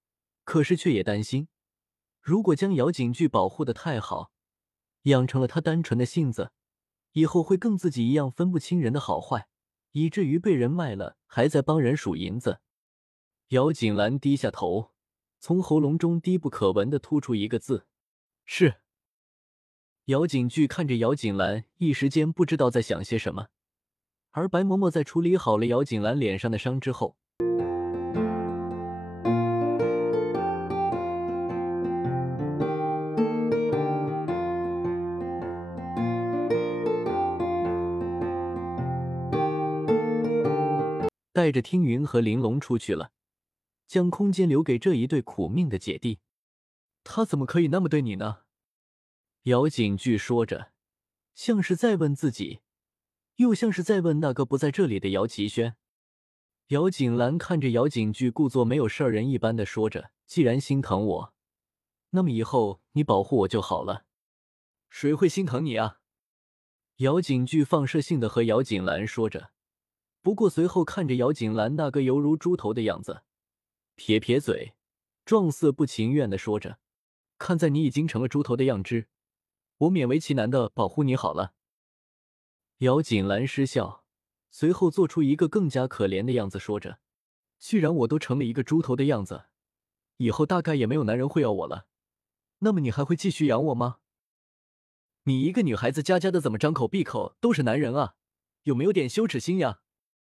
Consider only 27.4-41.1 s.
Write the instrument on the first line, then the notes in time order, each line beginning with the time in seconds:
steel-string acoustic guitar
Already playing: A#2 F3 F4
27.59 F2 C4
27.94 C4
28.14 F2 F3 A3 C4
28.49 C4
28.71 C4
29.25 A#2 F4
29.61 D4
29.79 F3 A#4
30.13 A4
30.34 F2 G4
30.70 G4
30.92 F2 F4
31.28 C4
31.49 F3 C4
31.84 C4
32.04 C3
32.39 D3
32.60 D#3 G4
33.17 A#3 A4
33.52 A#4
33.72 D3 G4
34.07 D#3
34.28 F2 F4
34.64 C4
34.84 F3
35.20 C4
35.42 F2
35.77 C4
35.97 A#2 F4
36.33 D4
36.50 F3 A#4
36.86 A4
37.06 F2 G4
37.40 F4
37.65 F2
38.01 C4
38.21 F3 C4
38.56 C4
38.78 C3
39.33 D#3 G4
39.88 A#3 A4
40.24 A#4
40.44 D3 G4
40.79 D#3
41.00 F2 A4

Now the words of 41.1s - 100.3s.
带着听云和玲珑出去了，将空间留给这一对苦命的姐弟。他怎么可以那么对你呢？姚景巨说着，像是在问自己，又像是在问那个不在这里的姚奇轩。姚锦兰看着姚景巨，故作没有事儿人一般的说着：“既然心疼我，那么以后你保护我就好了。”谁会心疼你啊？姚景巨放射性的和姚锦兰说着，不过随后看着姚锦兰那个犹如猪头的样子，撇撇嘴，状似不情愿的说着：“看在你已经成了猪头的样子，我勉为其难的保护你好了。”姚锦兰失笑。随后做出一个更加可怜的样子，说着：“既然我都成了一个猪头的样子，以后大概也没有男人会要我了。那么你还会继续养我吗？你一个女孩子家家的，怎么张口闭口都是男人啊？有没有点羞耻心呀？